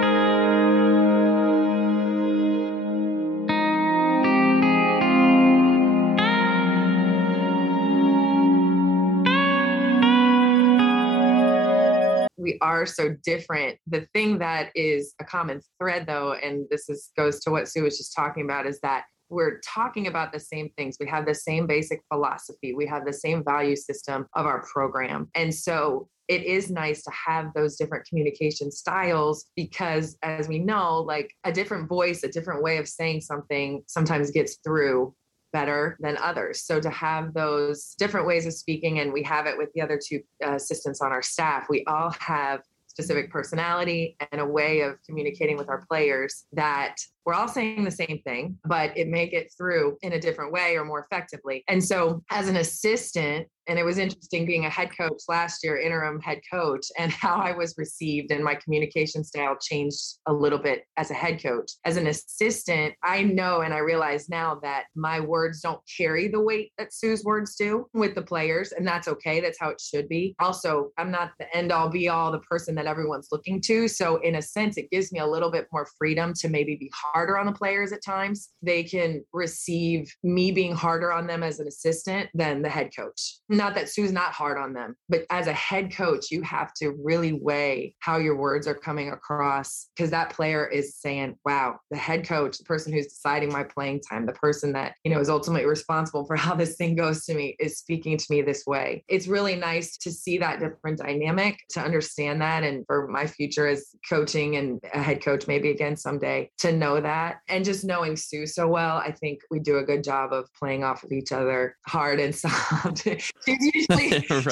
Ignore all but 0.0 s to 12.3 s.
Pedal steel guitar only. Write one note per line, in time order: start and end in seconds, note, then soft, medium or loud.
0.03 2.68 G#4 medium
3.49 4.29 D#4 medium
4.24 4.62 G4 medium
4.62 5.01 G#4 medium
5.01 5.75 F4 medium
6.18 8.45 A#4 medium
9.26 10.02 C#5 medium
10.02 10.82 B4 medium
10.79 11.91 G#4 medium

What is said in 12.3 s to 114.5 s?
We are so different. The thing that is a common thread, though, and this is goes to what Sue was just talking about, is that we're talking about the same things. We have the same basic philosophy. We have the same value system of our program. And so it is nice to have those different communication styles because, as we know, like a different voice, a different way of saying something sometimes gets through better than others. So to have those different ways of speaking, and we have it with the other two uh, assistants on our staff, we all have specific personality and a way of communicating with our players that we're all saying the same thing, but it may get through in a different way or more effectively. And so, as an assistant, and it was interesting being a head coach last year, interim head coach, and how I was received and my communication style changed a little bit as a head coach. As an assistant, I know and I realize now that my words don't carry the weight that Sue's words do with the players, and that's okay. That's how it should be. Also, I'm not the end all be all, the person that everyone's looking to. So, in a sense, it gives me a little bit more freedom to maybe be harder on the players at times. They can receive me being harder on them as an assistant than the head coach not that Sue's not hard on them, but as a head coach, you have to really weigh how your words are coming across because that player is saying, wow, the head coach, the person who's deciding my playing time, the person that, you know, is ultimately responsible for how this thing goes to me is speaking to me this way. It's really nice to see that different dynamic, to understand that. And for my future as coaching and a head coach, maybe again someday, to know that. And just knowing Sue so well, I think we do a good job of playing off of each other hard and soft she's usually right.